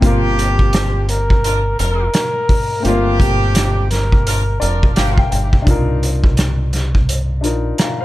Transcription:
0.00 1.75 G1 loud
0.00 2.78 A#3 medium
0.00 2.80 C4 medium
0.00 1.05 C4 loud
0.00 1.05 D4 loud
0.00 0.34 F4 medium
0.00 2.81 F4 medium
0.00 1.05 G4 loud
0.00 kick loud
0.00 closed hi-hat medium
0.06 2.83 A#4 medium
0.38 1.04 G4 medium
0.38 closed hi-hat medium
0.59 kick medium
0.73 cross-stick medium
0.73 snare loud
0.73 closed hi-hat loud
1.09 1.75 A#4 medium
1.09 closed hi-hat medium
1.30 kick medium
1.44 1.60 D4 medium
1.44 1.60 F4 medium
1.44 1.60 A#4 medium
1.44 closed hi-hat loud
1.79 2.07 F1 medium
1.79 2.07 D4 medium
1.79 2.07 F4 medium
1.79 2.07 A#4 loud
1.79 2.81 A#4 loud
1.79 closed hi-hat medium
2.14 cross-stick medium
2.14 snare loud
2.14 closed hi-hat medium
2.49 kick loud
2.49 open hi-hat medium
2.80 2.90 A3 medium
2.80 5.62 C4 medium
2.85 4.57 G1 loud
2.85 5.64 A#3 medium
2.85 3.87 C4 loud
2.85 3.87 D4 loud
2.85 3.16 F4 loud
2.85 5.63 F4 medium
2.85 3.87 G4 loud
2.85 5.65 A#4 medium
2.85 closed hi-hat medium
3.20 3.87 G4 medium
3.20 kick loud
3.20 closed hi-hat medium
3.55 cross-stick medium
3.55 snare loud
3.55 closed hi-hat loud
3.91 4.57 A#4 medium
3.91 snare soft
3.91 closed hi-hat medium
4.12 kick medium
4.26 4.42 D4 medium
4.26 4.42 F4 medium
4.26 4.42 A#4 loud
4.26 closed hi-hat loud
4.60 4.90 F1 medium
4.60 4.90 D4 medium
4.60 4.90 F4 medium
4.60 4.93 A#4 medium
4.60 4.90 A#4 medium
4.60 4.93 D5 medium
4.60 closed hi-hat medium
4.83 kick loud
4.95 5.25 G1 loud
4.95 5.24 C4 loud
4.95 5.24 D4 loud
4.95 5.24 G4 loud
4.95 5.16 F5 medium
4.95 cross-stick medium
4.95 snare loud
4.95 closed hi-hat medium
5.18 5.30 G5 medium
5.18 kick loud
5.31 5.60 G1 medium
5.31 5.64 G5 medium
5.31 closed hi-hat medium
5.53 kick loud
5.62 7.37 D4 medium
5.62 7.39 D#4 medium
5.67 7.44 C2 loud
5.67 7.40 F4 medium
5.67 7.42 A#4 medium
5.67 kick loud
5.67 closed hi-hat medium
6.03 closed hi-hat medium
6.24 kick medium
6.37 cross-stick medium
6.37 snare loud
6.37 closed hi-hat loud
6.73 snare soft
6.73 closed hi-hat medium
6.95 kick medium
7.09 closed hi-hat loud
7.41 7.72 A#1 medium
7.41 8.05 D4 medium
7.41 8.05 D#4 medium
7.41 8.05 F4 medium
7.41 closed hi-hat medium
7.45 7.80 A#4 medium
7.78 7.99 F5 medium
7.78 7.99 A#5 medium
7.78 cross-stick medium
7.78 snare loud
7.78 closed hi-hat medium
8.01 8.05 C5 medium
8.01 8.05 F5 medium

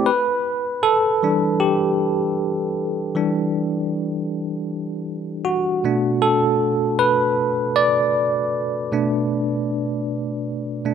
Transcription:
0.06 0.80 B4 medium
0.83 1.63 A4 medium
1.23 2.34 E3 soft
1.23 2.34 G3 soft
1.23 2.35 D4 medium
1.60 2.72 G4 medium
3.15 5.80 E3 soft
3.15 5.81 G3 soft
3.15 5.81 D4 medium
5.45 6.24 F#4 medium
5.84 6.35 B2 medium
5.84 6.36 A3 soft
5.84 6.36 D4 medium
6.22 6.95 A4 medium
6.99 7.72 B4 medium
7.76 8.88 D5 medium
8.92 9.43 B2 medium
8.92 9.43 A3 soft
8.92 9.44 D4 medium
10.85 10.94 B2 soft
10.85 10.94 A3 soft
10.85 10.94 D4 medium

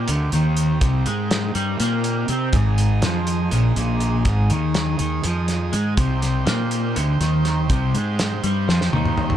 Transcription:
0.00 2.49 C4 soft
0.00 2.49 D#4 medium
0.00 2.49 G4 medium
0.00 2.51 A#4 medium
0.08 0.31 D2 medium
0.08 0.32 D3 medium
0.08 closed hi-hat medium
0.32 0.78 D#2 medium
0.32 0.81 D#3 loud
0.32 closed hi-hat medium
0.57 closed hi-hat medium
0.81 1.05 C2 medium
0.81 1.06 C3 medium
0.81 kick loud
0.81 closed hi-hat loud
1.06 1.53 G#2 medium
1.06 1.55 G#3 medium
1.06 closed hi-hat medium
1.31 snare loud
1.31 closed hi-hat medium
1.55 1.78 G2 medium
1.55 1.79 G3 medium
1.55 closed hi-hat medium
1.80 2.26 A#2 medium
1.80 2.29 A#3 medium
1.80 snare soft
1.80 closed hi-hat loud
2.04 closed hi-hat medium
2.28 2.52 C3 medium
2.28 2.53 C4 medium
2.28 closed hi-hat medium
2.53 2.99 G#1 medium
2.53 3.02 G#2 medium
2.53 5.94 D#3 medium
2.53 5.95 G#3 soft
2.53 5.94 G#4 medium
2.53 5.94 D#5 medium
2.53 kick loud
2.53 closed hi-hat medium
2.78 closed hi-hat medium
3.02 3.49 F2 medium
3.02 3.51 F3 medium
3.02 snare loud
3.02 closed hi-hat medium
3.27 closed hi-hat medium
3.51 3.75 A#1 medium
3.51 3.75 A#2 loud
3.51 closed hi-hat medium
3.76 4.23 A#1 medium
3.76 4.25 A#2 loud
3.76 closed hi-hat medium
4.00 closed hi-hat medium
4.25 4.49 G#1 medium
4.25 4.50 G#2 loud
4.25 kick medium
4.25 closed hi-hat medium
4.50 4.96 D#2 medium
4.50 4.98 D#3 medium
4.50 closed hi-hat medium
4.74 snare medium
4.74 closed hi-hat medium
4.99 5.23 D#2 medium
4.99 5.23 D#3 loud
4.99 closed hi-hat medium
5.24 5.70 F2 medium
5.24 5.73 F3 medium
5.24 closed hi-hat medium
5.48 snare soft
5.48 closed hi-hat medium
5.72 5.97 G#2 medium
5.72 5.97 G#3 medium
5.72 closed hi-hat medium
5.97 6.44 C2 medium
5.97 6.46 C3 medium
5.97 9.36 C4 medium
5.97 9.36 D#4 medium
5.97 9.36 G4 medium
5.97 9.36 C5 medium
5.97 kick loud
5.97 closed hi-hat medium
6.22 snare soft
6.22 closed hi-hat medium
6.46 6.93 A#2 loud
6.46 6.95 A#3 medium
6.46 snare loud
6.46 closed hi-hat medium
6.71 closed hi-hat medium
6.96 7.20 D2 medium
6.96 7.20 D3 medium
6.96 closed hi-hat medium
7.20 7.67 D#2 medium
7.20 7.69 D#3 loud
7.20 snare soft
7.20 closed hi-hat medium
7.45 snare soft
7.45 closed hi-hat medium
7.70 7.93 C2 medium
7.70 7.94 C3 loud
7.70 kick loud
7.70 closed hi-hat medium
7.94 8.40 G#2 medium
7.94 8.43 G#3 medium
7.94 closed hi-hat medium
8.19 snare medium
8.19 closed hi-hat medium
8.44 8.67 G2 medium
8.44 8.68 G3 loud
8.44 closed hi-hat medium
8.68 8.92 F2 medium
8.68 8.92 F3 medium
8.68 snare medium
8.81 snare medium
8.93 9.36 D#2 medium
8.93 9.36 D#3 loud
8.93 high tom medium
9.05 mid tom medium
9.18 mid tom medium
9.30 floor tom medium

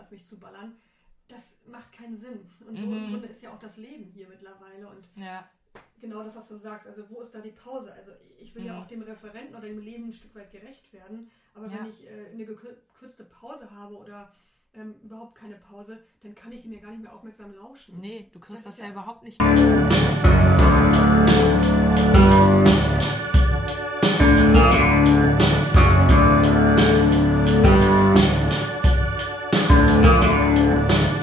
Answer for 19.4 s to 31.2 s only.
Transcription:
19.40 19.70 D1 medium
19.40 19.71 D2 loud
19.40 19.73 D3 loud
19.40 31.23 D4 medium
19.40 31.23 F#4 medium
19.40 31.23 A4 medium
19.56 closed hi-hat medium
19.73 20.07 D1 medium
19.73 20.01 D2 medium
19.90 snare loud
19.90 closed hi-hat medium
20.24 20.57 F#1 loud
20.24 20.58 F#2 loud
20.24 20.59 F#3 loud
20.24 kick loud
20.24 closed hi-hat medium
20.58 22.11 D1 loud
20.58 22.13 D2 loud
20.58 22.13 D3 loud
20.58 kick loud
20.58 closed hi-hat medium
20.93 closed hi-hat medium
21.27 snare loud
21.27 closed hi-hat loud
21.63 closed hi-hat medium
21.96 closed hi-hat loud
22.14 22.62 G1 loud
22.14 22.65 G2 loud
22.14 22.65 G3 loud
22.14 kick loud
22.31 closed hi-hat medium
22.66 22.99 D1 medium
22.66 22.94 D2 medium
22.66 snare loud
22.66 closed hi-hat medium
23.00 snare soft
23.00 closed hi-hat medium
23.34 kick loud
23.34 closed hi-hat loud
23.68 closed hi-hat medium
24.02 snare loud
24.02 closed hi-hat loud
24.19 24.53 D1 medium
24.19 24.54 D2 medium
24.19 24.54 D3 medium
24.19 kick medium
24.37 closed hi-hat medium
24.54 24.71 A#1 medium
24.54 24.71 A#2 medium
24.54 24.72 A#3 loud
24.54 kick loud
24.71 25.21 D1 medium
24.71 25.22 D2 medium
24.71 25.23 D3 loud
24.71 closed hi-hat medium
25.05 closed hi-hat medium
25.24 25.57 D1 medium
25.24 25.52 D2 medium
25.40 snare loud
25.40 closed hi-hat medium
25.74 26.07 F#1 loud
25.74 26.09 F#2 medium
25.74 26.10 F#3 loud
25.74 kick loud
25.74 snare soft
25.74 closed hi-hat medium
26.09 27.60 D1 loud
26.09 27.63 D2 medium
26.09 27.64 D3 loud
26.09 kick loud
26.09 closed hi-hat medium
26.43 closed hi-hat medium
26.77 snare loud
26.77 closed hi-hat loud
27.12 closed hi-hat medium
27.46 closed hi-hat medium
27.64 28.13 G1 medium
27.64 28.15 G2 medium
27.64 28.15 G3 loud
27.64 kick loud
27.81 closed hi-hat medium
28.15 28.48 D1 medium
28.15 28.43 D2 medium
28.15 snare loud
28.15 closed hi-hat medium
28.51 snare soft
28.51 closed hi-hat medium
28.84 kick loud
28.84 closed hi-hat loud
29.19 closed hi-hat medium
29.52 snare loud
29.52 closed hi-hat medium
29.69 30.02 D1 medium
29.69 30.03 D2 medium
29.69 30.03 D3 medium
29.69 kick loud
29.88 closed hi-hat medium
30.04 30.21 A#1 loud
30.04 30.21 A#2 medium
30.04 30.21 A#3 loud
30.04 kick loud
30.21 30.70 D1 medium
30.21 30.70 D2 medium
30.21 30.72 D3 medium
30.21 closed hi-hat medium
30.56 closed hi-hat medium
30.72 31.06 D1 medium
30.72 31.00 D2 medium
30.89 snare loud
30.89 closed hi-hat loud

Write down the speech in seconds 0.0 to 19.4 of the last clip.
lass mich zuballern. Das macht keinen Sinn. Und so Mhm. im Grunde ist ja auch das Leben hier mittlerweile. Und Ja. genau das, was du sagst, also wo ist da die Pause? Also ich will ja Mhm. auch dem Referenten oder dem Leben ein Stück weit gerecht werden, aber Ja. wenn ich äh, eine gekürzte Pause habe oder ähm, überhaupt keine Pause, dann kann ich mir gar nicht mehr aufmerksam lauschen. Nee, du kriegst Das das, ja ja- überhaupt nicht